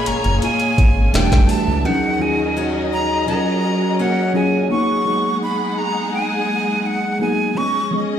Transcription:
0.00 1.21 A#2 medium
0.00 1.15 F3 medium
0.00 0.41 G#3 medium
0.00 1.11 A#3 medium
0.00 1.16 A#3 medium
0.00 0.42 C#4 medium
0.00 1.15 C#4 medium
0.00 0.42 F4 medium
0.00 1.11 G#4 medium
0.00 1.16 G#4 medium
0.00 1.11 C#5 medium
0.00 1.11 G#5 medium
0.06 0.14 F#1 soft
0.06 0.43 A#5 medium
0.06 closed hi-hat medium
0.24 0.40 F#1 medium
0.24 closed hi-hat soft
0.42 1.21 G#3 medium
0.42 1.21 C#4 medium
0.42 1.21 F4 medium
0.42 1.10 G#5 loud
0.42 closed hi-hat medium
0.60 closed hi-hat soft
0.78 1.09 G#1 medium
0.78 kick loud
0.78 closed hi-hat soft
1.12 1.29 E1 loud
1.12 1.84 E3 medium
1.12 1.85 E3 medium
1.12 1.46 G3 medium
1.12 1.46 A3 medium
1.12 1.84 B3 medium
1.12 1.46 D4 medium
1.12 1.47 G4 medium
1.12 1.84 A4 medium
1.12 1.84 D5 medium
1.12 1.84 E5 medium
1.12 1.52 G5 medium
1.12 1.84 A5 medium
1.12 snare loud
1.12 closed hi-hat medium
1.32 1.47 F#1 medium
1.32 kick medium
1.32 snare medium
1.32 closed hi-hat soft
1.48 1.82 A3 medium
1.48 1.82 D4 medium
1.48 1.81 F#4 medium
1.48 1.83 G4 medium
1.48 1.87 A5 medium
1.48 open hi-hat medium
1.68 1.83 C#2 medium
1.84 2.17 D#2 medium
1.84 3.28 D#3 medium
1.84 3.26 D#3 medium
1.84 2.18 F3 medium
1.84 2.17 F#3 medium
1.84 2.18 C#4 medium
1.84 3.26 C#4 medium
1.84 3.26 D#4 medium
1.84 4.68 G#4 medium
1.84 2.18 G#4 medium
1.84 4.68 D#5 medium
1.84 2.23 F#5 medium
2.19 3.27 D#2 medium
2.19 3.25 F#3 medium
2.19 3.26 C#4 medium
2.19 3.27 F4 medium
2.19 3.28 G#4 medium
2.19 2.66 G#5 medium
2.57 3.35 G#3 medium
2.57 3.35 C#4 medium
2.57 5.28 F#4 medium
2.93 3.26 A#5 medium
3.26 4.25 F#3 medium
3.26 5.28 F#3 medium
3.26 4.69 F#3 medium
3.26 4.26 C#4 medium
3.26 4.69 C#4 medium
3.26 4.26 F4 medium
3.26 3.35 A4 medium
3.26 4.69 A#4 medium
3.26 3.96 A#5 medium
3.36 4.30 A#4 medium
3.99 5.28 A#3 medium
3.99 4.78 C#4 medium
3.99 4.33 F#5 medium
4.34 4.67 F#3 medium
4.34 4.67 C#4 medium
4.34 4.68 F4 medium
4.34 4.68 G#4 loud
4.34 4.69 G#5 medium
4.69 5.03 F#3 medium
4.69 7.54 G#3 medium
4.69 5.03 A#3 medium
4.69 5.03 B3 medium
4.69 7.54 D#4 medium
4.69 5.04 D#4 medium
4.69 7.54 G#4 medium
4.69 5.04 G#4 medium
4.69 7.54 F#5 medium
4.69 5.38 C#6 loud
5.05 6.36 F#3 medium
5.05 6.37 A#3 medium
5.05 6.37 B3 medium
5.05 6.37 D#4 medium
5.05 6.38 G#4 medium
5.43 5.80 B5 loud
5.78 6.14 A#5 medium
6.14 6.88 G#5 loud
6.86 7.21 F#5 medium
7.19 7.53 F#3 medium
7.19 7.53 A#3 medium
7.19 7.53 B3 medium
7.19 7.54 D#4 medium
7.19 7.54 G#4 medium
7.19 7.59 G#5 medium
7.55 7.88 F3 medium
7.55 7.89 G#3 medium
7.55 7.89 B3 medium
7.55 8.18 C#4 medium
7.55 7.89 C#4 medium
7.55 8.18 G#4 medium
7.55 7.90 G#4 medium
7.55 8.18 D#5 medium
7.55 8.01 C#6 loud
7.91 8.18 F3 medium
7.91 8.18 G#3 medium
7.91 8.18 B3 medium
7.91 8.18 C#4 medium
7.91 8.18 G#4 medium

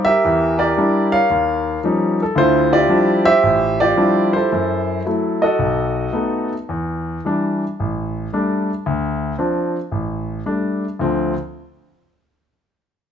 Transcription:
0.00 0.20 C5 medium
0.05 0.57 G4 medium
0.05 0.58 A#4 medium
0.05 0.60 E5 loud
0.25 0.71 E2 medium
0.25 0.71 E3 medium
0.59 1.26 G4 medium
0.59 1.12 A#4 medium
0.59 1.14 D5 medium
0.77 1.15 G3 medium
0.77 1.15 D4 soft
0.77 1.15 E4 medium
1.12 2.15 A#4 medium
1.12 2.15 C#5 medium
1.12 1.79 F5 loud
1.30 1.76 D#2 medium
1.84 2.21 F3 medium
1.84 2.21 G3 medium
1.84 2.21 C#4 soft
1.84 2.21 D#4 soft
2.22 2.39 A4 medium
2.36 2.82 D2 medium
2.36 2.82 D3 medium
2.36 2.89 E4 medium
2.36 2.72 F4 medium
2.36 2.74 C5 medium
2.73 3.75 F4 medium
2.73 3.24 G4 medium
2.73 3.28 D5 loud
2.89 3.27 F3 medium
2.89 3.27 G3 medium
2.89 3.27 C4 soft
2.89 3.27 D4 soft
2.89 3.27 E4 medium
3.25 3.80 G4 medium
3.25 4.29 C5 medium
3.25 3.81 E5 loud
3.43 3.90 A1 medium
3.80 4.48 F4 medium
3.80 4.48 G4 medium
3.80 4.30 D5 loud
3.97 4.34 F3 soft
3.97 4.35 G3 soft
3.97 4.35 C4 soft
3.97 4.35 D4 soft
3.97 4.35 E4 medium
4.33 5.05 E4 soft
4.33 5.38 A4 soft
4.33 5.01 C5 medium
4.52 4.98 F#2 medium
5.06 5.43 F#3 soft
5.06 5.43 A3 soft
5.06 5.43 E4 soft
5.42 6.49 F#4 medium
5.42 6.48 A4 medium
5.42 6.48 D#5 medium
5.59 6.07 B1 medium
6.13 6.53 A3 soft
6.13 6.52 B3 soft
6.13 6.53 D#4 soft
6.69 7.17 E2 medium
7.25 7.62 E3 soft
7.25 7.62 G3 soft
7.25 7.63 D4 medium
7.80 8.25 A1 medium
8.33 8.69 G3 soft
8.33 8.69 A3 soft
8.33 8.69 D4 medium
8.86 9.31 D2 medium
9.39 9.76 F3 soft
9.39 9.75 C4 soft
9.39 9.76 D4 soft
9.92 10.38 A1 medium
10.46 10.83 G3 soft
10.46 10.83 A3 soft
10.46 10.84 D4 medium
10.99 11.32 D2 medium
10.99 11.33 D3 soft
10.99 11.33 F3 soft
10.99 11.33 C4 medium

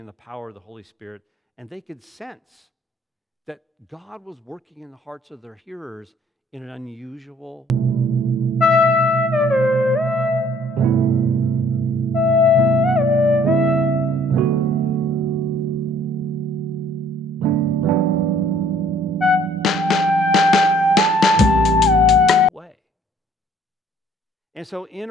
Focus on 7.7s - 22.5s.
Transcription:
7.70 10.77 B2 medium
7.70 10.74 C3 medium
7.70 10.75 G3 medium
7.70 10.76 A3 medium
7.70 10.78 E4 medium
8.61 9.26 E5 loud
9.31 9.48 D5 medium
9.50 9.96 C5 medium
9.94 10.63 E5 medium
10.77 12.51 C3 medium
10.77 12.52 G3 medium
10.77 12.53 A3 medium
10.82 12.54 B3 medium
10.82 12.55 E4 medium
12.14 12.84 E5 medium
12.55 13.44 C3 soft
12.55 13.43 G3 soft
12.55 13.45 A3 soft
12.55 13.46 B3 soft
12.55 13.46 E4 soft
12.83 12.97 F#5 loud
12.95 13.04 C#5 medium
13.02 13.45 D5 medium
13.44 14.33 C#3 medium
13.44 14.33 G3 soft
13.44 14.34 A#3 medium
13.44 14.34 C4 medium
13.44 14.35 E4 medium
13.44 14.11 E5 medium
14.30 14.39 C3 medium
14.30 17.37 F#3 medium
14.30 17.38 A3 medium
14.36 17.40 D3 medium
14.36 17.39 B3 medium
14.36 17.40 F#4 medium
17.41 17.86 D3 medium
17.41 17.86 F#3 soft
17.41 17.87 A3 soft
17.41 17.86 B3 soft
17.41 17.88 D4 medium
17.83 21.34 E3 medium
17.83 21.34 G3 medium
17.83 21.35 B3 medium
17.89 21.37 F#3 medium
17.89 21.36 D4 medium
19.21 19.35 F#5 loud
19.64 20.98 G5 loud
19.64 snare soft
19.90 snare soft
20.34 snare medium
20.53 snare medium
20.96 21.84 A5 loud
20.96 snare medium
21.22 snare medium
21.37 22.13 A1 medium
21.37 22.49 E3 medium
21.37 22.49 G3 medium
21.37 22.49 A3 medium
21.37 kick medium
21.37 closed hi-hat medium
21.43 22.49 C4 soft
21.43 22.49 G4 medium
21.65 closed hi-hat soft
21.82 22.49 F#5 loud
21.82 closed hi-hat medium
22.09 closed hi-hat soft
22.29 cross-stick loud
22.29 closed hi-hat medium

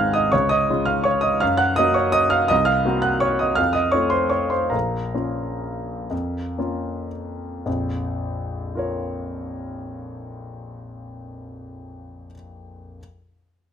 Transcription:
0.00 0.35 G#1 soft
0.00 0.29 G#3 soft
0.00 0.29 C4 soft
0.00 0.29 D#4 soft
0.00 0.13 F5 medium
0.00 0.35 F#5 soft
0.00 0.35 G#5 soft
0.00 0.35 A#5 medium
0.00 0.14 F6 medium
0.00 0.35 F#6 medium
0.00 0.35 G#6 medium
0.00 0.35 A#6 medium
0.14 0.31 D#5 medium
0.14 0.32 D#6 medium
0.32 0.68 C#2 medium
0.32 0.49 C#5 medium
0.32 0.50 C#6 medium
0.49 0.85 D#5 medium
0.49 0.87 D#6 medium
0.70 1.38 G#3 soft
0.70 1.39 C#4 soft
0.70 1.39 F4 soft
0.86 1.04 F5 medium
0.86 1.05 F6 medium
1.04 1.23 C#5 medium
1.04 1.23 C#6 medium
1.21 1.40 D#5 medium
1.21 1.40 D#6 medium
1.40 1.77 F#2 medium
1.40 1.58 F5 medium
1.40 1.59 F6 medium
1.57 1.75 F#5 medium
1.57 1.76 F#6 medium
1.76 2.47 A#3 soft
1.76 2.47 C#4 soft
1.76 2.48 F#4 soft
1.76 1.95 D#5 medium
1.76 1.95 D#6 medium
1.94 2.13 C#5 medium
1.94 2.14 C#6 medium
2.12 2.31 D#5 medium
2.12 2.32 D#6 loud
2.30 2.48 F5 medium
2.30 2.49 F6 medium
2.48 2.85 C2 medium
2.48 2.66 D#5 medium
2.48 2.67 D#6 medium
2.65 3.01 F5 medium
2.65 3.03 F6 medium
2.85 3.54 A#3 soft
2.85 3.54 C4 soft
2.85 3.55 F#4 soft
3.02 3.21 F#5 medium
3.02 3.22 F#6 medium
3.20 3.39 C#5 medium
3.20 3.40 C#6 medium
3.39 3.57 D#5 soft
3.39 3.58 D#6 medium
3.55 3.92 F2 medium
3.55 3.73 F5 medium
3.55 3.74 F6 medium
3.73 3.92 D#5 medium
3.73 3.92 D#6 medium
3.92 4.69 A3 soft
3.92 4.69 C4 soft
3.92 4.70 F4 soft
3.92 4.10 C#5 medium
3.92 4.11 C#6 medium
4.10 4.30 C5 medium
4.10 4.31 C6 medium
4.29 4.50 C#5 medium
4.29 4.51 C#6 medium
4.50 4.71 C5 soft
4.50 4.72 C6 medium
4.70 5.15 A#1 soft
4.70 7.06 A#4 soft
4.70 7.06 F5 soft
4.70 7.10 A#5 soft
5.14 6.06 A#3 soft
5.14 6.06 C#4 soft
5.14 6.07 F4 soft
6.10 6.57 F2 soft
6.58 7.62 A#3 soft
6.58 7.62 C#4 soft
6.58 7.62 F4 soft
7.66 12.26 A#1 soft
7.66 12.26 F2 soft
8.75 12.32 F4 soft
8.75 12.33 A#4 soft
8.75 12.33 C#5 soft

